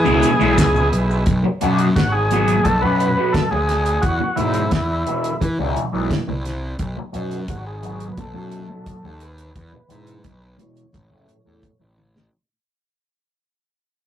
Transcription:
Already playing: B3 E4 G#4
0.04 C#2 E2 B2 E3, maracas
0.23 closed hi-hat, maracas
0.39 B1 E2 B2 E3, maracas
0.58 C#2, kick, snare, closed hi-hat, maracas
0.75 muted distorted electric guitar stroke, maracas
0.92 B1, closed hi-hat
1.11 maracas
1.26 B1, kick, closed hi-hat
1.44 muted distorted electric guitar stroke
1.61 F#2 B2 F#3 B3, closed hi-hat
1.78 closed hi-hat
1.96 G#1 F#4, muted distorted electric guitar stroke, kick, snare, closed hi-hat
2.12 G#4
2.31 B2 F#3 B3, closed hi-hat
2.48 closed hi-hat
2.64 B1 A4, muted distorted electric guitar stroke, kick, closed hi-hat
2.82 F#2 B2 F#3 B3 B4
3.00 closed hi-hat
3.17 B2 F#3 B3
3.32 A4, kick, snare, closed hi-hat
3.51 D2 G#4, muted distorted electric guitar stroke
3.69 snare, closed hi-hat
3.86 closed hi-hat
4.02 E2 F#4, kick, closed hi-hat
4.20 muted distorted electric guitar stroke
4.36 E2 G#2 B2 E3 E4, closed hi-hat
4.54 closed hi-hat
4.71 E2, muted distorted electric guitar stroke, kick, snare, closed hi-hat
5.07 E2 B2 E3, closed hi-hat
5.24 closed hi-hat
5.41 E3, muted distorted electric guitar stroke, kick, closed hi-hat
5.59 C#2 E2 B2 E3
5.76 closed hi-hat
5.93 B1 E2 B2 E3
6.11 kick, snare, closed hi-hat
6.28 C2, muted distorted electric guitar stroke
6.45 snare, closed hi-hat
6.79 B1, kick, closed hi-hat
6.97 muted distorted electric guitar stroke
7.13 F#2 B2 F#3 B3, closed hi-hat
7.31 closed hi-hat
7.48 G#1 F#4, muted distorted electric guitar stroke, kick, closed hi-hat
7.66 G#4
7.83 B2 F#3 B3, closed hi-hat
8.00 closed hi-hat
8.12 B4
8.17 B1 A4, muted distorted electric guitar stroke, kick, closed hi-hat
8.33 F#2 B2 F#3 B3
8.52 closed hi-hat
8.69 B2 F#3 B3
8.86 kick, closed hi-hat
9.04 D#2, muted distorted electric guitar stroke
9.20 B4, closed hi-hat
9.38 closed hi-hat
9.56 E2, kick, closed hi-hat
9.73 muted distorted electric guitar stroke
9.88 E2 G#2 B2 E3, closed hi-hat
10.07 closed hi-hat
10.24 B1, muted distorted electric guitar stroke, kick, closed hi-hat
10.58 E2 B2 E3 C#5, closed hi-hat
10.77 closed hi-hat
10.93 A1, muted distorted electric guitar stroke, kick, closed hi-hat
11.10 F#1 A2 E3 A3
11.29 closed hi-hat
11.45 E2 A2 E3 A3
11.63 kick, closed hi-hat
11.80 A1, muted distorted electric guitar stroke
11.98 high tom
12.16 snare

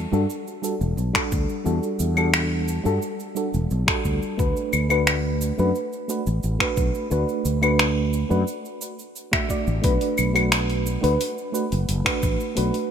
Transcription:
0.12 G2 G3 D4 F#4 A4, cabasa
0.30 cabasa
0.47 cabasa
0.62 G3 D4 F#4 A4, cabasa
0.81 E1, cabasa
0.97 B1, cabasa
1.13 G3 D4 F#4 A4, finger snap, kick
1.32 D2, kick, cabasa
1.49 cabasa
1.64 E2 G3 D4 F#4 A4, cabasa
1.83 cabasa
1.99 E2, cabasa
2.16 G3 D4 F#4 A4, cabasa, claves
2.34 finger snap, cabasa
2.68 cabasa
2.84 G2 G3 D4 F#4 A4, cabasa
3.02 cabasa
3.20 cabasa
3.35 G3 D4 F#4 A4, cabasa
3.54 E1, cabasa
3.71 B1, cabasa
3.86 G3 D4 F#4 A4, finger snap, kick
4.05 D2, kick, cabasa
4.22 cabasa
4.38 D2 A3 D4 F#4 B4, kick, cabasa
4.57 cabasa
4.73 D2, cabasa, claves
4.89 A3 D4 F#4 B4, cabasa, claves
5.07 finger snap, cabasa
5.41 cabasa
5.58 F#2 A3 D4 F#4 B4, cabasa
5.75 cabasa
5.93 cabasa
6.08 A3 D4 F#4 B4, cabasa
6.27 A1, cabasa
6.43 A1, cabasa
6.59 A3 D4 F#4 B4, finger snap, kick
6.77 B1, kick, cabasa
6.95 cabasa
7.10 D2 A3 D4 F#4 B4, cabasa
7.29 cabasa
7.45 D2, cabasa
7.62 A3 D4 F#4 B4, cabasa, claves
7.79 finger snap, cabasa
8.13 cabasa
8.29 F#2 A3 D4 F#4 B4, cabasa
8.48 cabasa
8.65 cabasa
8.81 cabasa
8.99 cabasa
9.16 cabasa
9.32 A3 D4 F#4 E5, finger snap, kick
9.48 A3 D4 F#4 D5, kick, cabasa
9.67 A1, cabasa
9.82 B1 A3 D4 F#4 B4, kick, open hi-hat, cabasa
10.01 open hi-hat, cabasa
10.18 B1, cabasa, claves
10.33 A3 D4 F#4 B4, open hi-hat, cabasa, claves
10.52 finger snap, open hi-hat, cabasa
10.70 open hi-hat
10.86 cabasa
11.01 D2 A3 D4 F#4 B4, open hi-hat, cabasa
11.21 open hi-hat, cabasa
11.38 cabasa
11.52 A3 D4 F#4 B4, cabasa
11.72 F#1, open hi-hat, cabasa
11.89 F#1, open hi-hat, cabasa
12.04 A3 D4 F#4 B4, finger snap, kick, open hi-hat
12.23 A1, kick, cabasa
12.40 cabasa
12.55 B1 A3 D4 F#4 B4, open hi-hat, cabasa
12.74 open hi-hat, cabasa

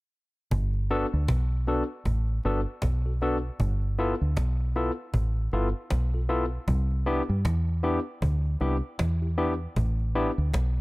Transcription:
0.51 G1, cajon bass
0.74 cajon slap
0.90 B3 D4 F#4 A4, cajon slap
1.13 D2
1.28 B1, cajon bass, cajon slap
1.51 cajon slap
1.67 B3 D4 F#4 A4, cajon slap
2.05 A1, cajon bass
2.28 cajon slap
2.43 G1 B3 D4 F#4 A4, cajon slap
2.82 B1, cajon bass, cajon slap
3.05 F#4 A4, cajon slap
3.21 B3 D4 F#4 A4, cajon slap
3.60 G1, cajon bass
3.82 cajon slap
3.98 B3 E4 F4 A4, cajon slap
4.21 D2
4.37 B1, cajon bass, cajon slap
4.60 cajon slap
4.76 B3 E4 F4 A4, cajon slap
5.14 A1, cajon bass
5.36 cajon slap
5.52 G1 B3 E4 F4 A4, cajon slap
5.90 B1, cajon bass, cajon slap
6.13 F4 A4, cajon slap
6.29 B3 E4 F4 A4, cajon slap
6.68 C2, cajon bass
6.91 cajon slap
7.06 B3 D4 E4 G4, cajon slap
7.29 G2
7.45 E2, cajon bass, cajon slap
7.68 cajon slap
7.83 B3 D4 E4 G4, cajon slap
8.22 D2, cajon bass
8.45 cajon slap
8.60 C2 B3 D4 E4 G4, cajon slap
8.99 E2, cajon bass, cajon slap
9.22 E4 G4, cajon slap
9.37 B3 D4 E4 G4, cajon slap
9.76 A1, cajon bass
10.00 cajon slap
10.15 B3 D4 E4 G4, cajon slap
10.38 D2, cajon slap
10.54 B1, cajon bass, cajon slap
10.77 cajon slap

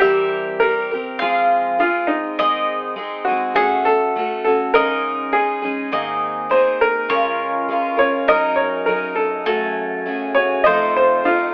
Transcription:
0.00 E3 G3 C4 G4 E5
0.04 G4 A#4
0.60 G3 C4 G4 A#4
0.64 A#4
0.91 C4 G4 A#4
1.19 F3 G#3 C4 F4 G#4 F5
1.79 G#3 C4 F4 G#4
2.07 D#4
2.39 G#2 D#3 G#3 C4 D#4 G#4 D#5
2.96 G#3 C4 D#4 G#4
3.25 D#4 F#4 G#4
3.29 G#3 C4
3.55 A3 C#4 F#4 G#4 A4 F#5
3.85 A4
4.16 A3 C#4 F#4 A4
4.44 C#4 F#4 A4
4.74 G#2 C#3 G#3 C#4 D#4 G#4 A#4 D#5
5.32 G#3 C#4 D#4 G#4
5.62 G#3 C#4 D#4 G#4
5.92 G#2 D#3 A#3 C4 D#4 G#4 D#5
6.49 A#3 C4 D#4 G#4 C5
6.81 A#4
7.09 C#2 C#3 G#3 C#4 F4 A#4 C#5
7.68 G#3 C#4 F4 A#4
7.97 F4 A#4 C#5
8.01 C#4
8.28 F#2 F#3 C#4 D#4 A#4 D#5
8.56 C#5
8.86 F#3 C#4 D#4 A#4
9.15 A4
9.45 F#3 A3 C#4 F#4 A4 G#5
10.06 A3 C#4 F#4 G#4
10.35 F#4 G#4 C#5
10.39 C#4
10.64 F2 D#3 F3 A3 C4 D#4 F4 A4 C5 D#5
10.97 C5
11.24 A3 C4 D#4 F4 A4

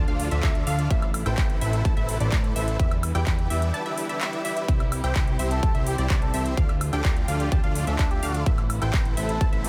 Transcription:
Already playing: A2 D3 F3 D4 F4
0.08 D2 D4 F4 A4 D5 F5, closed hi-hat
0.20 open hi-hat
0.31 D2 D4 F4 A4 D5 E5, closed hi-hat
0.43 D2 D4 F4 A4 D5 E5, kick, clap, closed hi-hat
0.55 closed hi-hat
0.67 D2 D4 F4 A4 D5 F5, open hi-hat
0.79 closed hi-hat
0.90 A1 C3 E3 A3 B3 E4 A4 B4 C5 E5, kick, closed hi-hat
1.02 closed hi-hat, high woodblock
1.14 open hi-hat, high woodblock
1.26 A1 E4 A4 B4 C5 G5, closed hi-hat, high woodblock
1.38 G5, kick, clap, closed hi-hat
1.50 closed hi-hat
1.61 A1 E4 A4 B4 C5 E5, open hi-hat
1.73 closed hi-hat
1.85 A1 E4 A4 B4 C5 A5, kick, closed hi-hat
1.97 A1 E4 A4 B4 C5 E5, closed hi-hat
2.09 open hi-hat
2.20 A1 E4 A4 B4 C5 D5, closed hi-hat
2.32 A2 E4 D5, kick, clap, closed hi-hat
2.44 closed hi-hat
2.56 A1 E4 A4 B4 C5 E5, open hi-hat
2.68 closed hi-hat
2.79 E2 D3 G3 E4 G4 D5 E5, kick, closed hi-hat
2.91 closed hi-hat, high woodblock
3.03 open hi-hat, high woodblock
3.15 E2 E4 G4 B4 D5 G5, closed hi-hat, high woodblock
3.27 E2 E4 G4 B4 D5 G5, kick, clap, closed hi-hat
3.39 closed hi-hat
3.50 E2 E4 G4 B4 D5 E5, open hi-hat
3.62 closed hi-hat
3.74 E4 G4 B4 D5 A5, closed hi-hat
3.86 E4 G4 B4 D5 E5, closed hi-hat
3.98 open hi-hat
4.09 E4 G4 B4 D5 E5, closed hi-hat
4.21 E4 G4 B4 D5 E5, clap, closed hi-hat
4.33 closed hi-hat
4.45 E4 G4 B4 D5 E5, open hi-hat
4.57 closed hi-hat
4.68 C2 C3 E3 C4 E4 G4 C5 E5, kick, closed hi-hat
4.80 closed hi-hat, high woodblock
4.92 open hi-hat, high woodblock
5.04 C2 C4 E4 G4 C5 G5, closed hi-hat, high woodblock
5.16 C2 C4 E4 C5 G5, kick, clap, closed hi-hat
5.27 closed hi-hat
5.39 C2 C4 E4 G4 C5 E5, open hi-hat
5.51 A4, closed hi-hat
5.63 C4 E4 G4 C5 A5, kick, closed hi-hat
5.75 C2 C4 E4 G4 C5 E5, closed hi-hat
5.87 G4, open hi-hat
5.98 C2 C4 E4 G4 C5 D5, closed hi-hat
6.10 C2 C4 E4 C5 D5, kick, clap, closed hi-hat
6.22 A4, closed hi-hat
6.34 C2 C4 E4 G4 C5 E5, open hi-hat
6.46 closed hi-hat
6.57 D2 A2 D3 F3 D4 F4 A4 F5, kick, closed hi-hat
6.69 closed hi-hat, high woodblock
6.81 open hi-hat, high woodblock
6.93 D2 D4 F4 G4 A4 D5 G5, closed hi-hat, high woodblock
7.05 D4 F4 G4 A4 D5 G5, kick, clap, closed hi-hat
7.16 closed hi-hat
7.28 D2 D4 F4 A4 D5 F5, open hi-hat
7.40 G4, closed hi-hat
7.52 D2 D4 G4 A4 D5 A5, kick, closed hi-hat
7.64 D2 D4 F4 A4 D5 F5, closed hi-hat
7.75 open hi-hat
7.87 D2 D4 F4 A4 D5 E5, closed hi-hat
7.99 E5, kick, clap, closed hi-hat
8.11 G4, closed hi-hat
8.23 D2 D4 F4 A4 D5 F5, open hi-hat
8.34 closed hi-hat
8.46 C3 E3 A3 B3 E4 A4 B4 C5 E5, kick, closed hi-hat
8.58 closed hi-hat, high woodblock
8.70 open hi-hat, high woodblock
8.82 A1 E4 A4 B4 C5 G5, closed hi-hat, high woodblock
8.93 A1 E4 B4 C5 G5, kick, clap, closed hi-hat
9.05 closed hi-hat
9.17 A1 E4 A4 B4 C5 E5, open hi-hat
9.29 A4, closed hi-hat
9.41 A1 A5, kick, closed hi-hat
9.53 A1 E4 A4 B4 C5 E5, closed hi-hat
9.64 G4, open hi-hat

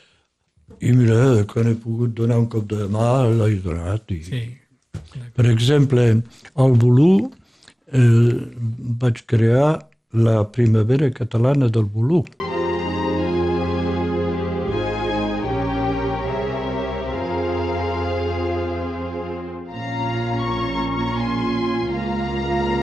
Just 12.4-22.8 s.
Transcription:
Already playing: G4 C5
12.48 F2 G#3 F4 G#4 A#5
12.84 D#4
13.22 F4 G#5
13.60 G4
13.97 G#4
14.34 G4
14.70 G#1 D#4 F4 C5 G#5
15.09 D#4
15.46 A#1 C#4 G4 A#4 C#5 G5
16.26 C2 C4 G#4 E5
16.69 G4
17.13 F2 F4 G#4 C5 F5
18.01 G#4
19.70 A#1 A#2 C#4 F4 F5 A#5
20.43 A#5 C#6
21.17 G#5 C6
21.90 C#2 A#3 F5 A#5

